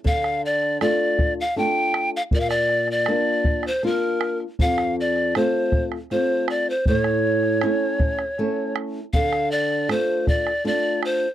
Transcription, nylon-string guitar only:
\new Staff \with { instrumentName = "Nylon-string guitar" } { \time 3/4 \key d \minor \tempo 4 = 79 d4 <a d' f'>4 <a d' f'>4 | bes,4 <bes d' f'>4 <bes d' f'>4 | f,4 <a c' f'>4 <a c' f'>4 | a,4 <a cis' e'>4 <a cis' e'>4 |
d4 <a d' f'>4 <a d' f'>4 | }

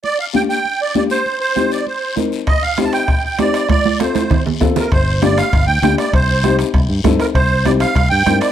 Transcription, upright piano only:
\new Staff \with { instrumentName = "Upright piano" } { \time 4/4 \key g \minor \tempo 4 = 197 r4 <bes d' g'>8 r4. <bes d' g'>8 r8 | r4 <c' ees' g'>8 r4. <c' ees' bes'>8 r8 | r4 <c' ees' g'>8 r4. <c' ees' g'>8 r8 | r4 <c' f' a'>8 r4. <c' f' a'>8 r8 |
r4 <bes d' g'>8 r4. <bes d' g'>8 r8 | r4 <c' ees' g'>8 r4. <c' ees' a'>8 r8 | r4 <c' ees' g'>8 r4. <c' ees' bes'>8 r8 | }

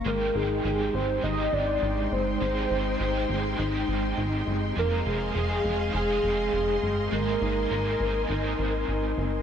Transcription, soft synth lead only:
\new Staff \with { instrumentName = "Soft synth lead" } { \time 4/4 \key aes \major \tempo 4 = 102 bes'8 aes'4 c''8 ees''8 d''4 c''8~ | c''2~ c''8 r4. | bes'8 aes'4. aes'2 | bes'2. r4 | }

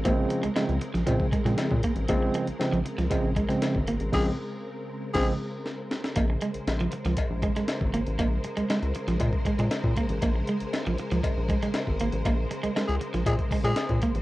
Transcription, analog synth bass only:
\new Staff \with { instrumentName = "Analog synth bass" } { \clef bass \time 4/4 \key bes \minor \tempo 4 = 118 bes,,8 r16 des,16 r16 des,16 r16 bes,,16 bes,16 r16 bes,16 bes,16 r16 bes,16 r16 a,,16 | bes,,8 r16 bes,,16 r16 bes,,16 r16 des,16 bes,,16 bes,,8 r8 aes,,16 aes,,16 a,,16 | bes,,8 r4. bes,,8 r4. | bes,,8 r16 bes,,16 bes,,8 r16 des,16 bes,,16 bes,,8 r8 aes,,16 aes,,16 a,,16 |
bes,,8 r16 des,16 r16 des,16 r16 bes,,16 bes,16 r16 bes,16 bes,16 r16 bes,16 r16 a,,16 | bes,,8 r16 bes,,16 r16 bes,,16 r16 des,16 bes,,16 bes,,8 r8 aes,,16 aes,,16 a,,16 | bes,,8 r16 des,16 r16 des,16 r16 bes,,16 bes,16 r16 bes,16 bes,16 r16 bes,16 r16 a,,16 | }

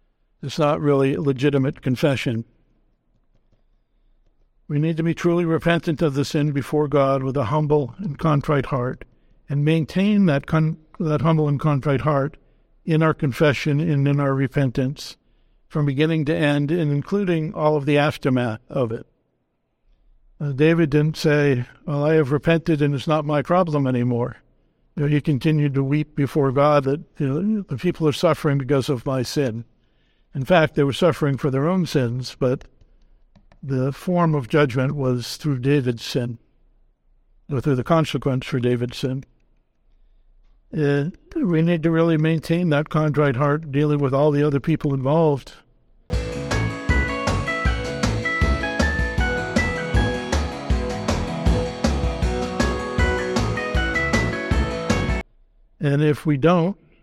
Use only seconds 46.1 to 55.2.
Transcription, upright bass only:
\new Staff \with { instrumentName = "Upright bass" } { \clef bass \time 4/4 \key e \major \tempo 4 = 158 a,,8 cis,8 a,,8 r8 cis,8 r8 fis,,8 r8 | a,,8 cis,8 a,,8 r8 cis,8 r8 d,8 r8 | e,,8 gis,,8 e,,8 r8 gis,,8 r8 d,8 r8 | e,,8 gis,,8 e,,8 r8 gis,,8 r8 cis,8 r8 |
b,,8 dis,8 b,,8 r8 dis,8 r8 a,,8 r8 | a,,8 cis,8 a,,8 r8 cis,8 r8 fis,,8 r8 | }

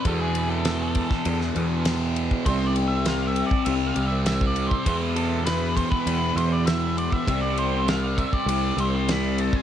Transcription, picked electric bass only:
\new Staff \with { instrumentName = "Picked electric bass" } { \clef bass \time 4/4 \tempo 4 = 100 e,2 e,8 e,4. | c,2 c,8 c,4. | e,2 e,8 e,4. | c,2 c,8 c,4. | }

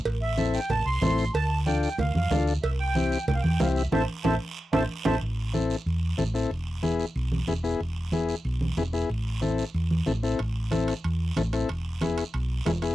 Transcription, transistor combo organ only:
\new Staff \with { instrumentName = "Transistor combo organ" } { \time 4/4 \key a \minor \tempo 4 = 186 r4 <c' e' a'>8 r4. <c' e' a'>8 r8 | r4 <d' f' a'>8 r4. <d' f' a'>8 r8 | r4 <c' e' g'>8 r4. <c' e' g'>8 r8 | <c' e' a'>8 r8 <c' e' a'>8 r4 <c' e' a'>8 r8 <c' e' a'>8 |
r4 <c' e' a'>8 r4. <c' e' a'>8 <c' e' a'>8 | r4 <b e' gis'>8 r4. <b e' gis'>8 <b e' gis'>8 | r4 <b e' gis'>8 r4. <b e' gis'>8 <b e' gis'>8 | r4 <c' e' a'>8 r4. <c' e' a'>8 <c' e' a'>8 |
r4 <c' e' a'>8 r4. <c' e' a'>8 <c' e' a'>8 | r4 <b e' gis'>8 r4. <b e' gis'>8 <b e' gis'>8 | }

